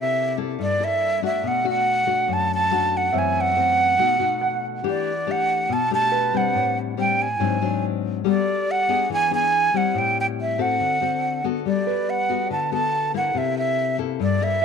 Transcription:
Already playing: C3 A#3 E4 A4 D5
0.00 E5
0.37 A#3 E4 A4
0.59 G2 D5
0.80 A#3 E4 A4
0.84 E5
1.22 A3 D4 F#4 E5
1.43 B2
1.48 F#5
1.64 A3 D4 F#4
1.69 F#5
2.07 A3 D4 F#4
2.28 F#2
2.33 A5
2.54 A5
2.71 A3 D4 F#4
2.97 F#5
3.13 F#2 E3 A3 C4 E5
3.18 G#5
3.41 F#5
3.56 E3 A3 C4
3.98 B2 A3 D#4 F#4
4.19 A3 D#4 F#4
4.41 F#5
4.83 E3 A3 D4 G4
4.89 D5
5.27 A3 D4 G4
5.31 F#5
5.69 B2 A5
5.91 A3 D4 G4 A5
6.12 B4
6.33 G3 C4 D4 F#5
6.55 A2
6.97 G3 C4 D4 G5
7.22 G#5
7.40 G#2 F#3 C4 D4
7.61 F#3 C4 D4
8.24 G3 B3 F#4 A4 D5
8.71 F#5
8.88 B3 D4 G#4
9.10 E3 G#5
9.31 B3 D4 G#4 G#5
9.74 G3 C4 E4 F#5
9.94 A2
9.98 G5
10.20 G5
10.41 E5
10.58 C4 F#4 A4 F#5
10.80 D3
11.01 C4 F#4 A4
11.44 B3 F#4 A4
11.65 G3 D5
11.87 B4
12.10 F#5
12.29 B3 F#4 A4
12.50 D3 A5
12.72 B3 F#4 A4 A5
13.14 A#3 E4 A4 F#5
13.35 C3 E5
13.58 E5
13.98 A#3 E4 A4
14.20 G2 D5
14.41 A#3 E4 A4 E5

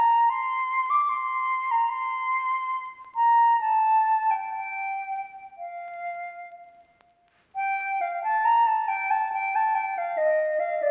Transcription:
Already playing: A#5
0.30 C6
0.90 D6
1.09 C6
1.71 A#5
1.90 C6
3.16 A#5
3.61 A5
4.31 G5
4.55 G5
5.58 F5
7.56 G5
8.01 F5
8.24 A5
8.45 A#5
8.67 A5
8.88 G5
9.11 A5
9.32 G5
9.55 A5
9.75 G5
9.98 F5
10.17 D#5
10.60 F5
10.82 D5

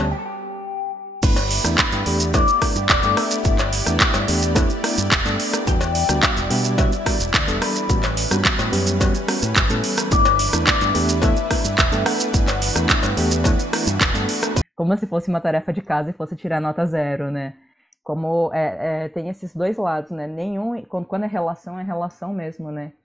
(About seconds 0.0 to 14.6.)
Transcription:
Already playing: D2 A4
0.11 G4
0.19 A4
0.26 G4
1.23 G1 A3 B3 D4 E4 G4 B4 D5, kick, closed hi-hat, crash, shaker
1.36 closed hi-hat, cowbell, shaker
1.51 open hi-hat
1.64 E2 A3 B3 D4 E4, cross-stick, closed hi-hat, shaker
1.78 B4, kick, clap, closed hi-hat, shaker
1.92 G2, closed hi-hat, shaker
2.06 E2 A3 B3 D4 G4, open hi-hat
2.20 closed hi-hat, shaker
2.34 A3 B3 D4 E4 D5, kick, closed hi-hat, cowbell, shaker
2.48 closed hi-hat, shaker
2.62 A3 B3 D4 E4, kick, cross-stick, open hi-hat
2.76 G2, closed hi-hat, shaker
2.89 E1 D5, kick, clap, closed hi-hat, shaker
3.03 G2 A3 B3 D4 A4, closed hi-hat, shaker
3.17 E5, cross-stick, open hi-hat
3.31 closed hi-hat, shaker
3.45 G1 A3 B3 D4 E4, kick, closed hi-hat, shaker
3.59 clap, closed hi-hat, cowbell, shaker
3.73 open hi-hat
3.86 E2 A3 B3 D4 E4, cross-stick, closed hi-hat, shaker
4.00 kick, clap, closed hi-hat, shaker
4.14 G2, closed hi-hat, cowbell, shaker
4.28 E2 A3 B3 D4 G4, open hi-hat
4.42 closed hi-hat, shaker
4.55 A3 B3 D4 E4, kick, closed hi-hat, cowbell, shaker
4.70 closed hi-hat, shaker
4.83 A3 B3 D4 E4, cross-stick, open hi-hat
4.98 G2, closed hi-hat, shaker
5.12 E1, kick, clap, closed hi-hat, shaker
5.25 G2 A3 B3 D4 A4, closed hi-hat, shaker
5.40 open hi-hat
5.53 cross-stick, shaker
5.67 E2 E3 G3 B3 D4 E4 F#4 G5, kick, closed hi-hat, shaker
5.81 closed hi-hat, cowbell, shaker
5.95 open hi-hat
6.09 D2 G3 B3 D4 F#4, cross-stick, closed hi-hat, shaker
6.23 F#5, kick, clap, closed hi-hat, shaker
6.37 E1, closed hi-hat, shaker
6.50 B2 G3 B3 D4 G4, open hi-hat
6.65 shaker
6.78 G3 B3 D4 F#4 E5, kick, closed hi-hat, cowbell, shaker
6.92 closed hi-hat, shaker
7.06 G3 B3 D4 F#4 D5, kick, cross-stick, open hi-hat
7.20 E1, shaker
7.34 D2, kick, clap, closed hi-hat, shaker
7.47 E1 G3 B3 D4 A4, closed hi-hat, shaker
7.62 B4, cross-stick, open hi-hat
7.76 shaker
7.89 A1 G3 B3 C#4 F#4 B4, kick, closed hi-hat, shaker
8.03 clap, closed hi-hat, cowbell, shaker
8.17 open hi-hat
8.31 G2 G3 B3 C#4 F#4, cross-stick, shaker
8.45 kick, clap, closed hi-hat, shaker
8.59 A2, closed hi-hat, cowbell, shaker
8.72 F#2 G3 B3 C#4 G4, open hi-hat
8.87 closed hi-hat, shaker
9.00 G3 B3 C#4 F#4, kick, closed hi-hat, cowbell, shaker
9.15 closed hi-hat, shaker
9.28 G3 B3 C#4 F#4, cross-stick, open hi-hat
9.42 A2, closed hi-hat, shaker
9.56 G1, kick, clap, closed hi-hat, shaker
9.69 A2 G3 B3 C#4 A4, closed hi-hat, shaker
9.84 open hi-hat
9.98 cross-stick, closed hi-hat, shaker
10.11 G1 A3 B3 D4 E4 D5, kick, closed hi-hat, shaker
10.25 closed hi-hat, cowbell, shaker
10.39 open hi-hat
10.53 E2 A3 B3 D4 E4, cross-stick, closed hi-hat, shaker
10.67 D5, kick, clap, closed hi-hat, shaker
10.81 G2, closed hi-hat, shaker
10.95 E2 A3 B3 D4 G4, open hi-hat
11.09 closed hi-hat, shaker
11.22 A3 B3 D4 E4 E5, kick, closed hi-hat, cowbell, shaker
11.37 closed hi-hat, shaker
11.50 A3 B3 D4 E4, kick, cross-stick, open hi-hat
11.65 G2, closed hi-hat, shaker
11.78 E1 E5, kick, clap, closed hi-hat, shaker
11.92 G2 A3 B3 D4 A4, closed hi-hat, shaker
12.06 F#5, cross-stick, open hi-hat
12.20 closed hi-hat, shaker
12.34 G1 A3 B3 D4 E4 F#4, kick, closed hi-hat, shaker
12.48 clap, closed hi-hat, cowbell, shaker
12.62 open hi-hat
12.76 E2 A3 B3 D4 E4, cross-stick, shaker
12.89 kick, clap, closed hi-hat, shaker
13.03 G2, closed hi-hat, cowbell, shaker
13.17 E2 A3 B3 D4 G4, open hi-hat
13.31 closed hi-hat, shaker
13.44 A3 B3 D4 E4, kick, closed hi-hat, cowbell, shaker
13.59 closed hi-hat, shaker
13.72 A3 B3 D4 E4, cross-stick, open hi-hat
13.87 G2, closed hi-hat, shaker
14.01 E1, kick, clap, closed hi-hat, shaker
14.14 G2 A3 B3 D4 A4, closed hi-hat, shaker
14.29 open hi-hat
14.43 cross-stick, closed hi-hat, shaker
14.56 E2 G3 B3 D4 E4 F#4 B4 D5, kick, closed hi-hat, shaker

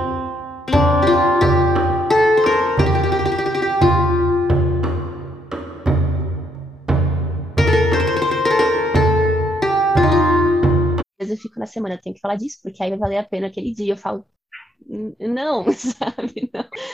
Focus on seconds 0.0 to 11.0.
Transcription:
Already playing: C4 F4
0.68 C4
0.73 D4, frame drum, darbuka dum
1.02 G4
1.07 F4
1.41 G4, darbuka dum, frame drum
1.75 darbuka tek, frame drum
2.10 A4
2.37 C5
2.44 A#4, darbuka tek, frame drum
2.77 G4, darbuka dum, frame drum
2.86 G4
2.95 G4
3.03 G4
3.12 G4, darbuka ka
3.19 G4
3.26 G4
3.32 G4
3.38 G4
3.46 G4, darbuka ka
3.55 G4
3.62 G4
3.81 F4, darbuka dum, frame drum
4.50 frame drum, darbuka dum
4.83 darbuka tek, frame drum
5.52 darbuka tek, frame drum
5.86 darbuka dum, frame drum
6.20 darbuka ka
6.55 darbuka ka
6.88 darbuka dum, frame drum
7.57 A#4, darbuka dum, frame drum
7.67 A4
7.73 A#4
7.92 C5, darbuka tek, frame drum
8.00 C5
8.07 C5
8.16 C5
8.22 C5
8.31 C5
8.45 A#4
8.50 A4
8.59 A#4, darbuka tek, frame drum
8.94 A4, darbuka dum, frame drum
9.28 darbuka ka
9.62 G4, darbuka ka
9.95 F4, darbuka dum, frame drum
10.03 D#4
10.12 F4
10.30 darbuka ka
10.63 frame drum, darbuka dum
10.81 darbuka ka
10.98 darbuka tek, frame drum

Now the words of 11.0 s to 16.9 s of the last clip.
eu fico na semana, eu tenho que falar disso, porque aí vai valer a pena aquele dia. Eu falo, não, sabe?